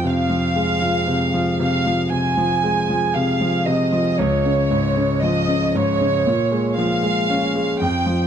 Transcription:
<<
  \new Staff \with { instrumentName = "Violin section" } { \time 4/4 \key f \minor \tempo 4 = 58 f''4. f''8 aes''4 f''8 ees''8 | des''4 ees''8 des''4 f''4 g''8 | }
  \new Staff \with { instrumentName = "Grand piano" } { \clef bass \time 4/4 \key f \minor <f, c f>16 f16 aes16 f16 c16 f16 c16 f16 c16 f16 aes16 f16 c16 f16 c16 f16 | des,16 des16 aes,16 des16 f16 des16 aes,16 des16 bes,16 aes16 f16 aes16 des'16 aes16 f,16 f16 | }
>>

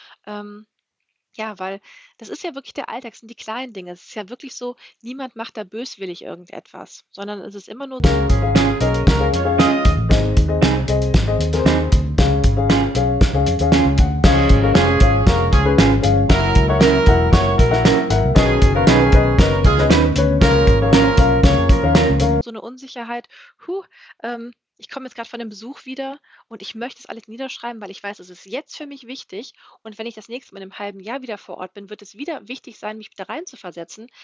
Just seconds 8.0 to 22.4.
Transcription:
<<
  \new Staff \with { instrumentName = "Upright piano" } { \time 4/4 \key cis \mixolydian \tempo 4 = 116 <cis' gis' eis''>8 r16 <cis' gis' eis''>8 r16 <cis' gis' dis''>8 r16 <cis' gis' eis''>16 r16 <cis' gis' eis''>8. r8 | <bis gis' dis''>8 r16 <bis gis' dis''>8 r16 <bis gis' dis''>8 r16 <bis gis' dis''>16 r16 <bis gis' ais' bis'>8. r8 | <cis' gis' eis''>8 r16 <cis' gis' eis''>8 r16 <cis' gis' eis''>8 r16 <cis' gis' eis''>16 r16 <cis' gis' eis''>8. r8 | <cis' gis' eis''>8 r16 <cis' gis' eis''>8 r16 <cis' gis' eis''>16 r16 <cis' gis' eis''>8 r16 <cis' gis' b'>8 r16 <cis' gis' eis''>16 r16 |
<e' ais' fis''>8 r16 <e' ais' fis''>8 r16 <e' ais' fis''>16 r16 <e' ais' fis''>8 r16 <e' ais' fis''>8 r16 <e' ais' fis''>16 r16 | <cis' b' dis''>8 r16 <cis' b' eis''>8 r16 <cis' b' dis''>16 r16 <cis' b' dis''>8 r16 <cis' b' dis''>8 r16 <cis' b' cis''>16 r16 | <cis' ais' eis''>8 r16 <cis' ais' eis''>8 r16 <cis' ais' eis''>16 r16 <cis' ais' eis''>8 r16 <cis' ais' eis''>8 r16 <cis' ais' eis''>16 r16 | }
  \new Staff \with { instrumentName = "Upright piano" } { \clef bass \time 4/4 \key cis \mixolydian cis4. r2 r8 | gis,4. r2 r8 | cis4. r4. gis''8 fis''8 | cis4. r2 r8 |
r1 | b,4. r2 r8 | cis4. r2 r8 | }
  \new Staff \with { instrumentName = "Clean electric guitar" } { \time 4/4 \key cis \mixolydian r4 <cis' eis' gis'>8 r4. <cis' eis' gis'>8 r8 | r4 <bis dis' gis'>8 r4. <bis dis' gis'>8 r8 | r4 <cis' eis' gis'>8 r4. <cis' eis' gis'>8 r8 | r4 <cis' eis' gis'>8 r4. <cis' eis' gis'>8 r8 |
r4 <cis' e' ais'>8 r4. <cis' e' ais'>8 r8 | r4 <cis' dis' b'>8 r4. <cis' dis' b'>8 r8 | r4 <cis' eis' ais'>8 r4. <cis' eis' ais'>8 r8 | }
  \new Staff \with { instrumentName = "Horn section" } { \time 4/4 \key cis \mixolydian <ais fis' ais'>8 <eis cis' gis'>8 <eis cis' gis'>8 <ais fis' ais'>8 <ais fis' ais'>8 <gis eis' cis''>8 <gis eis' dis''>8. r16 | r1 | r1 | <eis cis' gis'>8. <ais fis' ais'>16 <eis cis' gis'>4 <ais fis' ais'>8 <eis cis' gis'>8 r4 |
<fis e' ais'>8. <ais fis' cis''>16 <fis e' ais'>4 <ais fis' cis''>8 <fis e' ais'>4 r8 | <dis cis' gis'>8. <ais fis' ais'>16 <dis cis' gis'>4 <ais fis' ais'>8 <gis eis' gis'>8 r4 | <eis cis' ais'>8. <ais gis' cis''>16 <eis cis' ais'>4 <ais gis' cis''>8 <eis cis' ais'>4 r8 | }
  \new Staff \with { instrumentName = "Tonewheel organ" } { \time 4/4 \key cis \mixolydian r1 | r1 | r1 | cis'1 |
e'1 | cis'1~ | cis'1 | }
  \new Staff \with { instrumentName = "Tonewheel organ" } { \clef bass \time 4/4 \key cis \mixolydian r1 | r1 | r1 | <eis gis>1 |
<fis ais>1 | <dis b>1 | <eis ais>1 | }
  \new Staff \with { instrumentName = "Fingered electric bass" } { \clef bass \time 4/4 \key cis \mixolydian cis,8 gis,,4 b,,8 cis,8 eis,8. r16 dis,16 a,,16 | gis,,8 dis,8 bis,,8 bis,,8 gis,,8 dis,8 dis,8 d,8 | cis,8 gis,,4 b,,8 r16 cis,16 eis,16 dis,8 cis,16 d,8 | cis,8 gis,,8 eis,,8 gis,,8 eis,,8 cis,8 gis,,8 g,,8 |
fis,,8 cis,4 e,,8 fis,,8 ais,,8. r16 gis,,16 bis,,16 | b,,8 fis,,8 b,,8 b,,8 fis,,8 cis,8 dis,8 d,8 | cis,8 gis,,4 b,,8 cis,16 eis,16 r16 dis,8 cis,16 d,8 | }
  \new DrumStaff \with { instrumentName = "Drums" } \drummode { \time 4/4 <hh bd sn>8 <hh bd>8 <hh sn>8 hh16 hh16 <hh bd sn>8 hh8 <hh sn>8 <hh bd>8 | <hh bd sn>8 <hh bd>8 <hh sn>8 hh16 hh16 <hh bd sn>8 hh16 <hh sn>16 <hh sn>8 <hh bd>8 | <hh bd sn>8 <hh bd>8 <hh sn>8 hh8 <hh bd sn>8 hh16 hh16 <hh sn>8 <hh bd>8 | <cymc bd sn>8 <hh bd>8 <hh sn>8 <hh bd>8 <hh bd sn>8 <hh bd>8 <hh sn>8 hh8 |
<hh bd sn>8 <hh bd>8 <hh sn>8 <hh bd>8 <hh bd sn>8 <hh bd>16 sn16 <hh sn>8 hh8 | <hh bd sn>8 <hh bd>8 <hh sn>8 <hh bd>8 <hh bd sn>8 <hh bd>16 sn16 <hh sn>8 hh8 | <hh bd sn>8 <hh bd>8 <hh sn>8 <hh bd>8 <hh bd sn>8 <hh bd>8 <hh sn>8 hh8 | }
>>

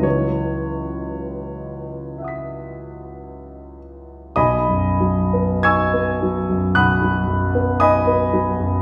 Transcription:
<<
  \new Staff \with { instrumentName = "Grand piano" } { \time 4/4 \key b \major \tempo 4 = 56 << { cis''2.~ cis''8 r8 | <dis'' gis'' b'' dis'''>4 <gis'' cis''' e''' gis'''>4 <fis'' b'' dis''' fis'''>4 <dis'' gis'' b'' dis'''>4 | } \\ { r2 <e'' fis'' dis''' b'''>2 | r1 | } >> }
  \new Staff \with { instrumentName = "Grand piano" } { \clef bass \time 4/4 \key b \major <cis, e fis dis' b'>1 | b,,16 fis,16 fis16 b16 dis'16 b16 fis16 fis,16 b,,16 fis16 fis,16 b16 dis'16 b16 fis16 fis,16 | }
>>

